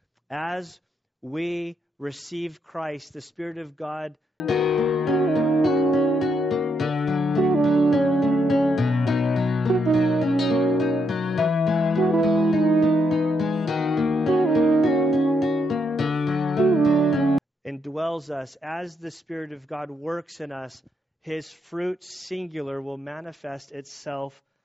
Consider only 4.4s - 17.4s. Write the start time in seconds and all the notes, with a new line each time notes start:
Already playing: B3 D#4
4.48 D#3 F#4
4.78 A#3
5.07 C#4 F#4
5.28 D#4
5.35 A#3
5.64 C#4 F#4
5.93 C#4
6.21 F#4
6.51 A#3
6.80 D3
7.07 F#3
7.35 A3 F#4
7.55 D4
7.64 F#3
7.92 C#4
8.22 A3
8.50 C#4
8.78 B2
9.07 B2 D#4
9.36 F#3
9.65 A#3
9.69 F#4
9.86 D#4
9.93 F#3
10.21 C#4
10.39 D#4
10.50 A#3
10.80 D#4
11.09 F#3
11.38 E3
11.67 G#3
11.95 B3 F#4
12.13 E4
12.23 G#3
12.53 D#4
12.82 B3
13.11 D#4
13.40 G#3
13.67 D#3 F#4
13.97 A#3
14.26 C#4 F#4
14.46 D#4
14.55 A#3
14.83 F#4
14.88 C#4
15.13 C#4
15.42 F#4
15.70 A#3
15.99 D3
16.27 F#3
16.57 A3 F#4
16.76 D4
16.85 F#3
17.13 C#4
17.18 C#4